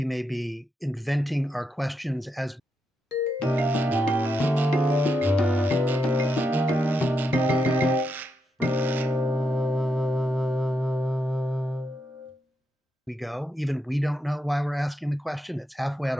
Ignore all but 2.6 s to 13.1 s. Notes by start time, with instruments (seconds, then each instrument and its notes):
3.11 vibraphone A#4
3.26 vibraphone C5
3.41 bass clarinet C3, grand piano A#3 D4 D#4 G4, vibraphone D#5, high bongo, long guiro
3.58 vibraphone F5, high bongo, claves
3.74 grand piano A#3 D4 D#4 G4, high bongo, short guiro
3.91 bass clarinet A2, vibraphone G5, high bongo, short guiro
4.07 grand piano A#3 C#4 E4 G4, vibraphone G5, high bongo, long guiro, claves
4.24 vibraphone E5, high bongo
4.40 bass clarinet D3, grand piano A#3 C#4 E4 G4, high bongo, low bongo, short guiro
4.56 vibraphone F5, short guiro
4.72 grand piano C4 D4 F4 G#4, high bongo, long guiro, claves
4.90 vibraphone D5, high bongo
5.05 grand piano C4 D4 F4 G#4, high bongo, short guiro
5.21 bass clarinet G2, high bongo, short guiro, claves
5.38 grand piano B3 D4 D#4 F4, high bongo, long guiro
5.55 high bongo
5.70 bass clarinet C3, grand piano B3 D4 D#4 F4, vibraphone B4, high bongo, low bongo, short guiro, claves
5.87 vibraphone C5, short guiro
6.03 grand piano A#3 D4 D#4 G4, high bongo, long guiro
6.19 vibraphone D#5, high bongo, claves
6.36 grand piano A#3 D4 D#4 G4, vibraphone F5, high bongo, short guiro
6.52 bass clarinet D#3, high bongo, short guiro
6.68 grand piano A#3 D4 D#4 G4, vibraphone D#5, high bongo, long guiro, claves
6.85 high bongo
7.00 bass clarinet C3, grand piano A#3 D4 D#4 G4, high bongo, low bongo, short guiro
7.17 short guiro
7.32 bass clarinet C3, grand piano C4 D#4 G4, vibraphone C5 D#5 G5, low bongo, long guiro, claves
7.48 bass clarinet C3, grand piano C4 D#4 G4, vibraphone C5 D#5 G5, low bongo, long guiro, claves
7.65 bass clarinet C3, grand piano C4 D#4 G4, vibraphone C5 D#5 G5, low bongo, long guiro, claves
7.81 bass clarinet C3, grand piano C4 D#4 G4, vibraphone C5 D#5 G5, low bongo, long guiro, claves
8.60 bass clarinet C3, grand piano A#3 D4 D#4 G4, vibraphone C5, low bongo, long guiro, claves